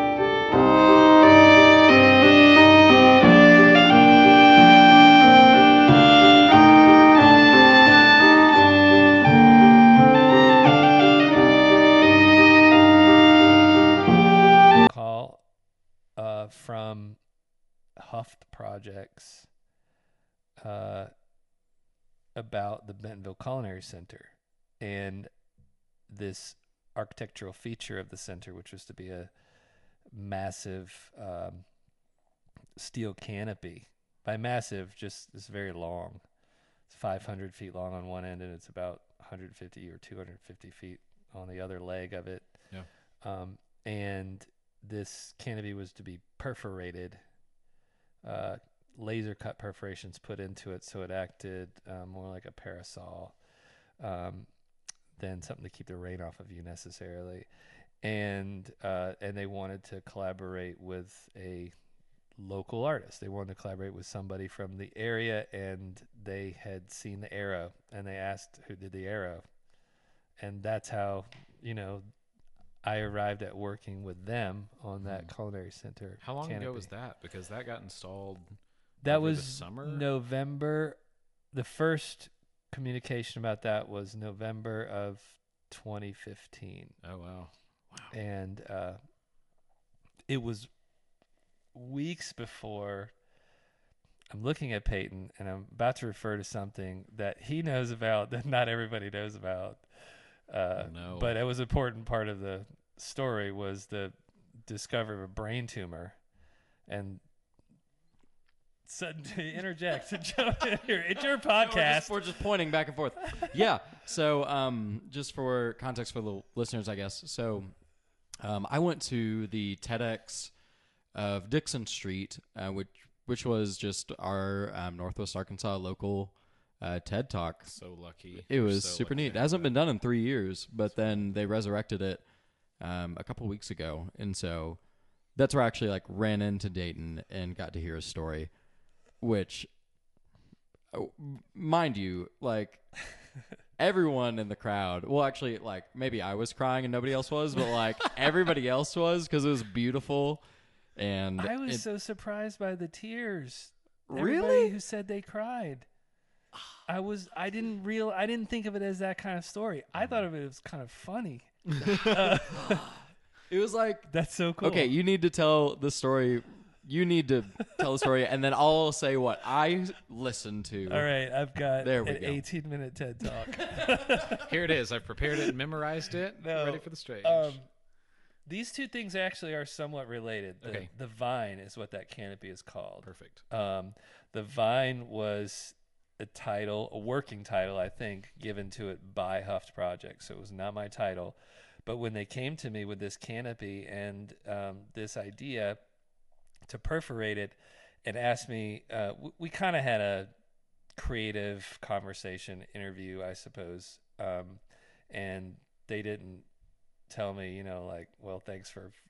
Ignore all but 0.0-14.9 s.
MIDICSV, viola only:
0, 0, Header, 1, 2, 480
1, 0, Start_track
1, 0, Key_signature, -2, "minor"
1, 0, Tempo, 691244
1, 373, Time_signature, 4, 2, 24, 8
1, 846, Tempo, 670391
1, 2766, Tempo, 657895
1, 5646, Tempo, 700117
1, 8046, Tempo, 674916
1, 10552, End_track
2, 0, Start_track
2, 0, Title_t, "Viola"
2, 0, Program_c, 0, 41
2, 369, Note_on_c, 0, 63, 56
2, 1330, Note_on_c, 0, 60, 53
2, 1341, Note_off_c, 0, 63, 0
2, 1565, Note_on_c, 0, 62, 61
2, 1576, Note_off_c, 0, 60, 0
2, 1807, Note_on_c, 0, 63, 55
2, 1818, Note_off_c, 0, 62, 0
2, 2045, Note_on_c, 0, 60, 61
2, 2056, Note_off_c, 0, 63, 0
2, 2285, Note_off_c, 0, 60, 0
2, 2288, Note_on_c, 0, 62, 56
2, 2760, Note_off_c, 0, 62, 0
2, 2774, Note_on_c, 0, 62, 62
2, 3724, Note_on_c, 0, 60, 55
2, 3735, Note_off_c, 0, 62, 0
2, 3960, Note_on_c, 0, 62, 65
2, 3971, Note_off_c, 0, 60, 0
2, 4670, Note_off_c, 0, 62, 0
2, 4675, Note_on_c, 0, 63, 66
2, 5161, Note_on_c, 0, 62, 56
2, 5172, Note_off_c, 0, 63, 0
2, 5411, Note_on_c, 0, 60, 60
2, 5422, Note_off_c, 0, 62, 0
2, 5657, Note_on_c, 0, 62, 51
2, 5668, Note_off_c, 0, 60, 0
2, 5885, Note_on_c, 0, 63, 55
2, 5895, Note_off_c, 0, 62, 0
2, 6124, Note_off_c, 0, 63, 0
2, 6137, Note_on_c, 0, 62, 47
2, 6556, Note_off_c, 0, 62, 0
2, 6614, Note_on_c, 0, 58, 50
2, 7093, Note_on_c, 0, 60, 54
2, 7103, Note_off_c, 0, 58, 0
2, 7565, Note_on_c, 0, 62, 47
2, 7575, Note_off_c, 0, 60, 0
2, 8044, Note_off_c, 0, 62, 0
2, 8048, Note_on_c, 0, 63, 44
2, 9947, Note_off_c, 0, 63, 0
2, 9976, Note_on_c, 0, 67, 44
2, 10552, Note_off_c, 0, 67, 0
2, 10552, End_track
0, 0, End_of_file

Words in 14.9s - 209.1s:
call uh, from Hufft Projects uh, about the Bentonville Culinary Center and this architectural feature of the center, which was to be a massive um, steel canopy. By massive, just it's very long. It's 500 feet long on one end, and it's about 150 or 250 feet on the other leg of it. Yeah. Um, and this canopy was to be perforated, uh, laser cut perforations put into it, so it acted uh, more like a parasol um, than something to keep the rain off of you necessarily. And uh, and they wanted to collaborate with a local artist. They wanted to collaborate with somebody from the area, and they had seen the arrow, and they asked who did the arrow, and that's how you know I arrived at working with them on that culinary center. How long ago was that? Because that got installed. That was summer? November. The first communication about that was November of 2015 Oh wow! wow. and uh, it was weeks before I'm looking at Peyton and I'm about to refer to something that he knows about that not everybody knows about. Uh, no. But it was an important part of the story was the discovery of a brain tumor, and suddenly interject and jump in here. It's your We're podcast. just, we're just pointing back and forth. yeah. So, um, just for context for the listeners, I guess. So, um, I went to the TEDx of Dickson Street, uh, which which was just our um, Northwest Arkansas local uh, TED Talk. So lucky. It was so super neat. It hasn't been done in three years, but then they resurrected it um, a couple weeks ago, and so that's where I actually like ran into Dayton and got to hear his story, which, oh, mind you, like everyone in the crowd. Well, actually, like maybe I was crying and nobody else was, but like everybody else was because it was beautiful. And I was it- so surprised by the tears. Really? Everybody who said they cried. I was I didn't real I didn't think of it as that kind of story. I thought of it as kind of funny. it was like That's so cool. Okay, you need to tell the story. You need to tell the story, and then I'll say what I listened to. All right, I've got There we an go. 18 minute TED talk. Here it is. I've prepared it and memorized it. No. Ready for the stage. um, these two things actually are somewhat related. The, Okay. the vine is what that canopy is called. Perfect. Um, the vine was a title, a working title, I think, given to it by Hufft Project. So it was not my title. But when they came to me with this canopy and um, this idea, to perforate it and asked me. Uh, we we kind of had a creative conversation interview, I suppose, um, and they didn't tell me, you know, like, well, thanks for